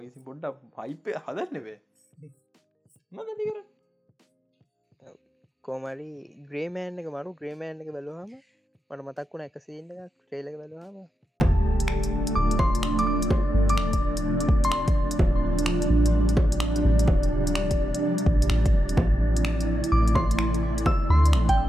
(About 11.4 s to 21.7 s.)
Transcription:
11.41 D1 C3 F3 A3 D4 D5, kick, sub drop, low bongo
11.80 closed hi-hat
11.88 finger snap
12.04 closed hi-hat
12.27 closed hi-hat
12.35 D1 D6
12.51 closed hi-hat
12.59 C6, kick, low bongo
12.75 closed hi-hat
12.83 finger snap
12.99 D6, closed hi-hat
13.07 D6
13.22 closed hi-hat
13.30 kick, low bongo
13.54 G1
13.69 D6, closed hi-hat
13.78 D1, finger snap
13.93 kick, closed hi-hat
14.17 closed hi-hat
14.40 closed hi-hat
14.49 kick
14.64 C6, closed hi-hat
14.72 C6, finger snap
14.88 kick, closed hi-hat
15.11 closed hi-hat
15.19 D1 G3, kick, low bongo
15.59 closed hi-hat
15.66 finger snap
15.82 closed hi-hat
15.90 A1
16.06 closed hi-hat
16.29 closed hi-hat
16.37 kick, low bongo
16.52 closed hi-hat
16.60 finger snap
16.76 closed hi-hat
16.85 A1
16.99 closed hi-hat
17.08 D1, kick, low bongo
17.23 closed hi-hat
17.47 closed hi-hat
17.55 finger snap
17.71 kick, closed hi-hat
17.94 closed hi-hat
18.18 closed hi-hat
18.26 A1, kick
18.42 closed hi-hat
18.50 A1, finger snap
18.66 kick, closed hi-hat
18.74 D1
18.89 closed hi-hat
18.97 A1 E3 A3 E4, kick, low bongo
19.37 closed hi-hat
19.45 finger snap
19.61 closed hi-hat
19.84 closed hi-hat
19.92 A1 D6
20.08 closed hi-hat
20.15 C6, kick, low bongo
20.31 closed hi-hat
20.39 finger snap
20.54 closed hi-hat
20.78 closed hi-hat
20.86 D4 E6, kick, low bongo
21.10 D2 C6
21.26 closed hi-hat
21.33 A1, finger snap
21.49 G5, kick, closed hi-hat

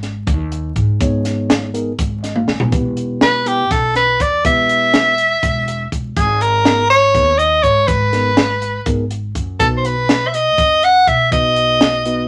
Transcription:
Already playing: G#1
0.03 snare, closed hi-hat
0.27 D#2, kick, closed hi-hat
0.52 closed hi-hat
0.76 G#2, kick, closed hi-hat
1.00 G#1 B3 D#4 G#4 C#5, kick, closed hi-hat
1.25 snare, closed hi-hat
1.50 snare, closed hi-hat
1.74 B3 D#4 G#4 A#4, closed hi-hat
1.99 G#1, kick, closed hi-hat
2.23 D#5, snare, closed hi-hat
2.35 F5, high tom
2.47 G#1 G#5, snare
2.60 floor tom
2.72 E1 B3 E4 G4 B4, kick, closed hi-hat
2.97 closed hi-hat
3.21 B4, snare, closed hi-hat
3.46 B3 E4 G4 B4, closed hi-hat
3.70 B1 A4, kick, snare, closed hi-hat
3.95 B4, snare, closed hi-hat
4.20 E2 D5, kick, closed hi-hat
4.44 E1 B3 E4 G4 B4 E5, kick, closed hi-hat
4.69 closed hi-hat
4.94 snare, closed hi-hat
5.18 closed hi-hat
5.43 E1, kick, closed hi-hat
5.68 closed hi-hat
5.92 E1, kick, closed hi-hat
6.16 G#1 G#4, kick, closed hi-hat
6.41 A#4, closed hi-hat
6.65 B3 D#4 G#4 A#4, snare, closed hi-hat
6.90 C#5, closed hi-hat
7.14 D#2 B3 D#4 G#4 B4, kick, closed hi-hat
7.38 D#5, closed hi-hat
7.63 G#2 C#5, kick, closed hi-hat
7.87 G#1 B4, kick, closed hi-hat
8.12 B3 D#4 G#4 A#4, snare, closed hi-hat
8.37 snare, closed hi-hat
8.62 closed hi-hat
8.86 G#1 B3 D#4 G#4 A#4, kick, closed hi-hat
9.11 closed hi-hat
9.35 F#2, kick, closed hi-hat
9.59 B1 B3 D#4 F#4 A4 B4, kick, closed hi-hat
9.77 C5
9.85 B4, closed hi-hat
10.09 snare, closed hi-hat
10.27 E5
10.34 D#5, closed hi-hat
10.58 F#2, kick, closed hi-hat
10.83 F#5, closed hi-hat
11.07 B2 E5, kick, closed hi-hat
11.31 B1 B3 D#4 F#4 B4 D#5, kick, closed hi-hat
11.56 closed hi-hat
11.81 snare, closed hi-hat
12.05 B3 D#4 F#4 B4, closed hi-hat

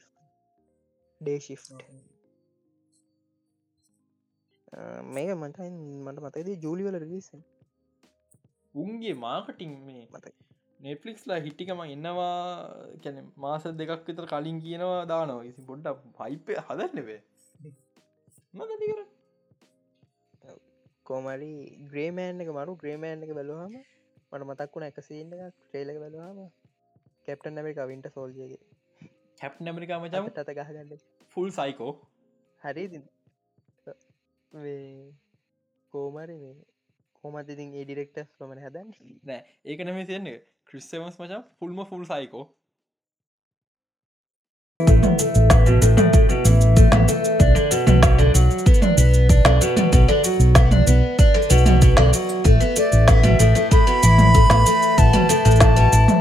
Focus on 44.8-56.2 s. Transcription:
44.87 A1 A3, kick, shaker
45.03 B3, mid tom, shaker
45.19 A3, shaker
45.35 A1, shaker
45.50 B3, kick, snare, shaker
45.66 B2, shaker
45.82 A1 A2, shaker
45.97 A2, mid tom, shaker
46.13 A2, kick, shaker
46.29 B2, shaker
46.45 A1 E3, shaker
46.61 shaker
46.76 A3, kick, shaker
46.92 A1 B3, snare, mid tom, shaker
47.08 A3, shaker
47.24 shaker
47.39 B1 D4, kick, shaker
47.55 D3, shaker
47.71 B2, shaker
47.87 B1 B2, mid tom, shaker
48.02 B2, kick, snare, shaker
48.18 D3, shaker
48.34 B1 F#3, shaker
48.51 shaker
48.58 shaker
48.66 B3, kick, shaker
48.74 shaker
48.82 D4, mid tom, shaker
48.97 B1 B3, shaker
49.14 shaker
49.29 D4, kick, shaker
49.45 B1 D3, snare, shaker
49.61 B2, shaker
49.76 B2, mid tom, shaker
49.92 B1 B2, kick, shaker
50.08 D3, shaker
50.24 F#3, shaker
50.39 B1, shaker
50.55 B3, kick, snare, shaker
50.71 D4, mid tom, shaker
50.87 B1 B3, shaker
51.19 D4, kick, shaker
51.34 D3, shaker
51.42 shaker
51.50 B1 B2, shaker
51.58 shaker
51.66 B2, mid tom, shaker
51.82 B2, kick, shaker
51.97 B1 D3, snare
52.13 F#3, shaker
52.29 shaker
52.44 A1 A3, kick, shaker
52.60 B3, shaker
52.76 A3 D5, shaker
52.92 A1, shaker
53.08 B3 E5, kick, snare, shaker
53.23 B2, mid tom, shaker
53.39 A1 A2, shaker
53.55 A2, shaker
53.71 A2 B5, kick, shaker
53.87 B2, shaker
54.03 A1 E3, shaker
54.18 mid tom, shaker
54.34 A3, kick, shaker
54.50 A1 B3, snare, shaker
54.66 A3, shaker
54.82 shaker
54.98 A1 B3 A5, kick, shaker
55.13 B2, mid tom, shaker
55.29 A2, shaker
55.45 A1 A2, shaker
55.51 shaker
55.56 shaker
55.60 A2 A5, kick, snare, shaker
55.76 B2, shaker
55.92 A1 E3, shaker
56.08 mid tom, shaker

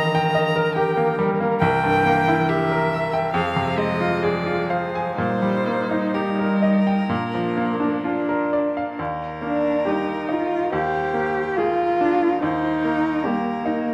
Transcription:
Already playing: G2 D#3 G3 A#3 D#4 G4 A#4 D#5 G5 A#5
0.15 G5
0.35 D#5
0.56 A#4
0.74 G4 G5
0.97 A#3
1.19 G3
1.40 A#3
1.60 C2 E3 G5
1.84 G2
2.05 A#3
2.28 E4
2.49 G4 E5
2.72 A#4
2.93 E5
3.13 G5
3.34 F2 F3 G#4 F5
3.56 C3
3.77 G#3 D#5
4.00 F4
4.23 G#4 D5
4.46 F4
4.70 C5 F5
4.95 G#5
5.16 A#2 G3 D#4 C5
5.42 G3
5.67 A#3
5.91 D#4
6.14 G3 G4 A#4
6.39 A#4
6.62 D#5
6.87 G5
7.09 A#2 A#3 D4
7.34 F3
7.57 A#3
7.80 D4
8.04 D4 F4
8.29 A#4
8.53 D5
8.77 F5
8.99 D#2 A#4
9.41 A#3 D4
9.85 G3 D#4 G4
10.29 D#4 F4
10.71 D#2 G4 C5
11.14 A#3
11.56 G#3 F4 G#4 A#4
12.01 D4
12.40 D#2 D#4 C5
12.83 A#3 A#4
13.24 G3 A#3 G4
13.65 D#4

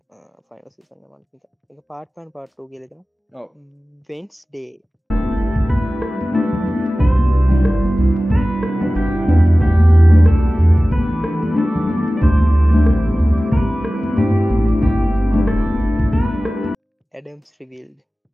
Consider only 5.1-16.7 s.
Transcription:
Already playing: D1 G3 A3 D4 E4 G4 A4 B4
5.23 high conga, cabasa
5.37 G1, cabasa
5.56 kick, closed hi-hat, cabasa
5.69 B4, kick, closed hi-hat, high conga, cabasa
5.88 cabasa
6.02 cross-stick, cabasa
6.21 closed hi-hat, high conga, cabasa
6.33 A3 D4 E4 G4 A4 B4, closed hi-hat, cabasa
6.53 low conga, cabasa
6.67 high conga, cabasa
6.86 closed hi-hat, cabasa
6.98 C2 B2 C3 G3 D4 E4 F#4 C5 F#5, kick, closed hi-hat, cabasa
7.19 high conga, cabasa
7.32 cabasa
7.48 G3 D4 E4, closed hi-hat, low conga, cabasa
7.53 F#4 D5
7.65 G1, cross-stick, closed hi-hat, cabasa
7.84 high conga, cabasa
7.97 C2, cabasa
8.16 closed hi-hat, cabasa
8.30 B4, kick, closed hi-hat, high conga, cabasa
8.49 cabasa
8.63 cross-stick, cabasa
8.81 G3 D4 E4 F#4 B4, closed hi-hat, high conga, cabasa
8.95 G1 G4, closed hi-hat, cabasa
9.14 cabasa
9.27 E2 G3 D4 E4 F#4 B4, high conga, cabasa
9.47 E2, closed hi-hat, cabasa
9.59 E2 E3 G3 A3 D4 G4 A4 B4 F#5 D6, kick, closed hi-hat, cabasa
9.80 high conga, cabasa
9.93 cabasa
10.09 A3 D4 F#4, closed hi-hat, cabasa
10.13 G4 B4, low conga
10.26 B1 A4, cross-stick, closed hi-hat, cabasa
10.45 high conga, cabasa
10.58 E2, cabasa
10.77 kick, closed hi-hat, cabasa
10.91 B4, kick, closed hi-hat, high conga, cabasa
11.10 cabasa
11.24 cross-stick, cabasa
11.43 closed hi-hat, high conga, cabasa
11.55 A3 D4 F#4 G4 A4 B4, closed hi-hat, cabasa
11.75 low conga, cabasa
11.89 high conga, cabasa
12.08 closed hi-hat, cabasa
12.17 A3 D4 D5
12.22 D2 D3 C4 E4 G4 C5, kick, closed hi-hat, cabasa
12.40 high conga, cabasa
12.54 cabasa
12.70 A3 D4 E4, closed hi-hat, low conga, cabasa
12.75 C4 G4
12.86 A1, cross-stick, closed hi-hat, cabasa
13.05 high conga, cabasa
13.19 D2, cabasa
13.38 closed hi-hat, cabasa
13.52 B4, kick, closed hi-hat, high conga, cabasa
13.71 cabasa
13.85 cross-stick, cabasa
14.03 closed hi-hat, high conga, cabasa
14.16 G2 A3 D4 E4 G4 C5, closed hi-hat, cabasa
14.36 cabasa
14.50 A1, high conga, cabasa
14.69 closed hi-hat, cabasa
14.81 G1 G3 A3 D4 E4 G4 B4, kick, closed hi-hat, cabasa
15.01 high conga, cabasa
15.15 cabasa
15.31 A3 D4 E4, closed hi-hat, low conga, cabasa
15.36 G4 B4
15.47 D1 A4, cross-stick, closed hi-hat, cabasa
15.66 high conga, cabasa
15.80 G1, cabasa
15.99 kick, closed hi-hat, cabasa
16.13 B4, kick, closed hi-hat, high conga, cabasa
16.32 cabasa
16.45 cross-stick, cabasa
16.64 closed hi-hat, high conga, cabasa

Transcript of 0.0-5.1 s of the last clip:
ෆයිනල් සීසන්න මන්ත එක පාට්මන් පාට්ටෝ ගෙලෙන වෙන්ස් ඩේ